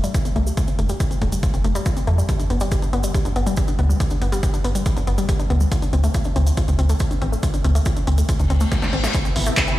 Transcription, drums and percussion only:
0.04 closed hi-hat, cabasa
0.14 kick, closed hi-hat, cabasa
0.25 closed hi-hat, cabasa
0.36 closed hi-hat
0.47 cabasa
0.57 kick, closed hi-hat, cabasa
0.68 closed hi-hat, cabasa
0.79 closed hi-hat
0.89 closed hi-hat, cabasa
1.00 kick, closed hi-hat, cabasa
1.11 closed hi-hat, cabasa
1.22 kick, closed hi-hat
1.32 closed hi-hat, cabasa
1.43 kick, closed hi-hat, cabasa
1.54 closed hi-hat, cabasa
1.64 closed hi-hat
1.75 closed hi-hat, cabasa
1.86 kick, closed hi-hat, cabasa
1.97 closed hi-hat, cabasa
2.07 closed hi-hat
2.19 cabasa
2.29 kick, closed hi-hat, cabasa
2.40 closed hi-hat, cabasa
2.50 closed hi-hat
2.60 closed hi-hat, cabasa
2.72 kick, closed hi-hat, cabasa
2.82 closed hi-hat, cabasa
2.93 closed hi-hat
3.03 closed hi-hat, cabasa
3.14 kick, closed hi-hat, cabasa
3.25 closed hi-hat, cabasa
3.36 closed hi-hat
3.47 closed hi-hat, cabasa
3.57 kick, closed hi-hat, cabasa
3.68 closed hi-hat, cabasa
3.79 closed hi-hat
3.90 cabasa
4.00 kick, closed hi-hat, cabasa
4.10 closed hi-hat, cabasa
4.22 closed hi-hat
4.32 closed hi-hat, cabasa
4.43 kick, closed hi-hat, cabasa
4.54 closed hi-hat, cabasa
4.64 closed hi-hat
4.75 closed hi-hat, cabasa
4.86 kick, closed hi-hat, cabasa
4.97 closed hi-hat, cabasa
5.07 closed hi-hat
5.18 closed hi-hat, cabasa
5.29 kick, closed hi-hat, cabasa
5.40 closed hi-hat, cabasa
5.50 closed hi-hat
5.60 cabasa
5.72 kick, closed hi-hat, cabasa
5.82 closed hi-hat, cabasa
5.93 closed hi-hat
6.04 closed hi-hat, cabasa
6.14 kick, closed hi-hat, cabasa
6.24 closed hi-hat, cabasa
6.36 closed hi-hat
6.47 closed hi-hat, cabasa
6.57 kick, closed hi-hat, cabasa
6.68 closed hi-hat, cabasa
6.79 closed hi-hat
6.89 closed hi-hat, cabasa
6.99 kick, closed hi-hat, cabasa
7.11 closed hi-hat, cabasa
7.22 closed hi-hat
7.33 cabasa
7.43 kick, closed hi-hat, cabasa
7.54 closed hi-hat, cabasa
7.64 closed hi-hat
7.75 closed hi-hat, cabasa
7.86 kick, closed hi-hat, cabasa
7.96 closed hi-hat, cabasa
8.07 closed hi-hat
8.18 closed hi-hat, cabasa
8.29 kick, closed hi-hat, cabasa
8.39 closed hi-hat, cabasa
8.50 closed hi-hat
8.60 closed hi-hat, cabasa
8.72 kick, snare, closed hi-hat, cabasa
8.82 snare, closed hi-hat, cabasa
8.93 closed hi-hat
9.04 snare, closed hi-hat, cabasa
9.14 kick, closed hi-hat, cabasa
9.25 closed hi-hat, cabasa
9.36 open hi-hat
9.46 closed hi-hat, cabasa
9.57 kick, clap, closed hi-hat, cabasa
9.67 closed hi-hat, cabasa

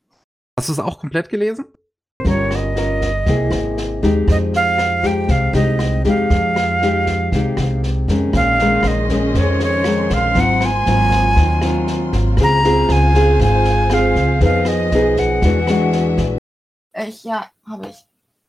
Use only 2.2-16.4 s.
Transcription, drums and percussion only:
2.25 kick, snare
2.51 cross-stick, snare
2.76 snare
3.01 kick, snare
3.26 kick, snare
3.51 cross-stick, snare
3.77 snare
4.02 kick, snare
4.28 kick, cross-stick, snare
4.53 snare
4.78 cross-stick, snare
5.03 kick, snare
5.28 kick, snare
5.54 snare
5.79 cross-stick, snare
6.04 kick, snare
6.30 kick, snare
6.56 cross-stick, snare
6.82 snare
7.06 kick, snare
7.32 kick, snare
7.57 cross-stick, snare
7.83 snare
8.08 kick, snare
8.33 kick, cross-stick, snare
8.59 snare
8.83 cross-stick, snare
9.09 kick, snare
9.34 kick, snare
9.60 snare
9.84 cross-stick, snare
10.10 kick, snare
10.35 kick, snare
10.61 cross-stick, snare
10.86 snare
11.11 kick, snare
11.36 kick, snare
11.61 cross-stick, snare
11.87 snare
12.13 kick, snare
12.37 kick, cross-stick, snare
12.64 snare
12.89 cross-stick, snare
13.14 kick, snare
13.40 kick, snare
13.65 snare
13.90 cross-stick, snare
14.16 kick, snare
14.40 kick, snare
14.65 cross-stick, snare
14.91 snare
15.17 kick, snare
15.42 kick, snare
15.67 cross-stick, snare
15.92 snare
16.18 kick, snare

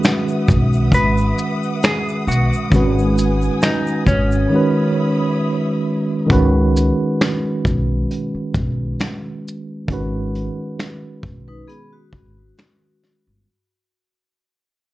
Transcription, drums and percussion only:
0.04 finger snap, snare, shaker
0.08 closed hi-hat
0.28 shaker
0.48 kick, shaker
0.50 shaker
0.73 shaker
0.92 kick, closed hi-hat, shaker
1.18 shaker
1.38 shaker
1.63 shaker
1.83 finger snap, snare, closed hi-hat, shaker
2.09 shaker
2.28 shaker
2.32 shaker
2.53 shaker
2.72 kick, closed hi-hat, shaker
2.99 shaker
3.18 closed hi-hat, shaker
3.42 shaker
3.62 finger snap, snare, closed hi-hat, shaker
3.87 shaker
4.07 kick, shaker
4.32 shaker
6.30 kick, closed hi-hat
6.77 closed hi-hat, shaker
7.21 finger snap, snare, closed hi-hat
7.65 kick, shaker
8.11 closed hi-hat
8.54 kick, shaker
8.99 finger snap, snare, closed hi-hat
9.48 shaker
9.88 kick, closed hi-hat
10.35 closed hi-hat
10.79 finger snap, snare, closed hi-hat
11.23 kick
11.69 closed hi-hat
12.13 kick
12.58 finger snap, snare, closed hi-hat
13.03 snare

